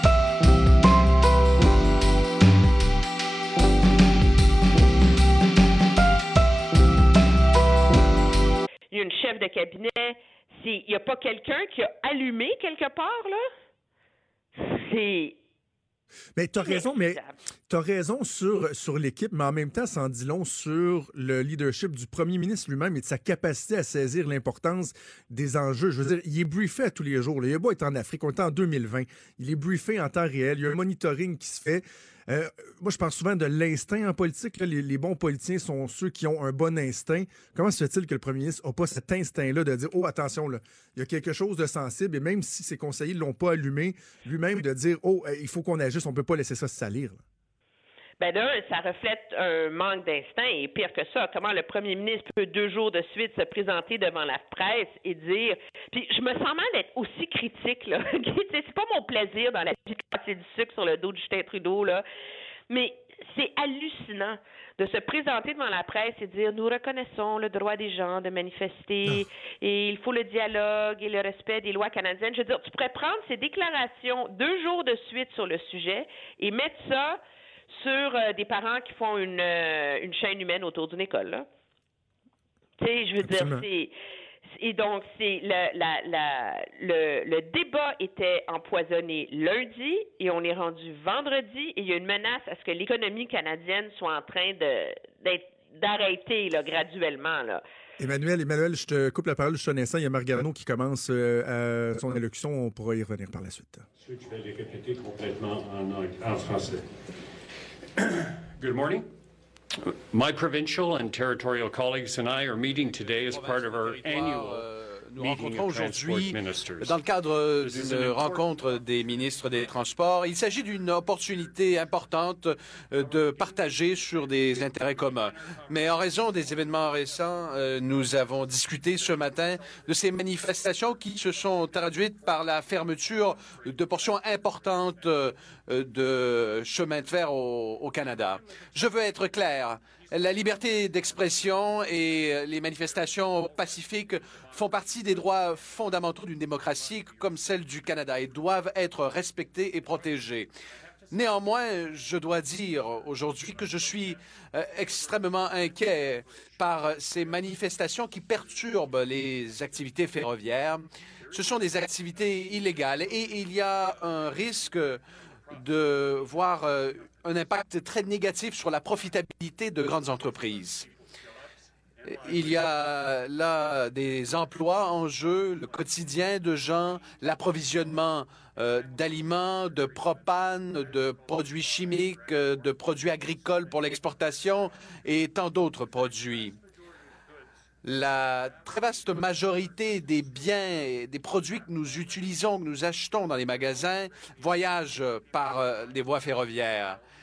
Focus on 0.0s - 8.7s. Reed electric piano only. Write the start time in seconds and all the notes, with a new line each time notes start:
Already playing: E3 A#3 C4 G4
0.41 A#2 E3
0.46 C4 G4
1.59 F3 B3
1.64 D4 G4
3.57 F3 B3
3.62 D4 G4
4.75 E3 A#3
4.80 C4 G4
6.72 A#2 E3
6.77 C4 G4
7.90 F3 B3
7.95 D4 G4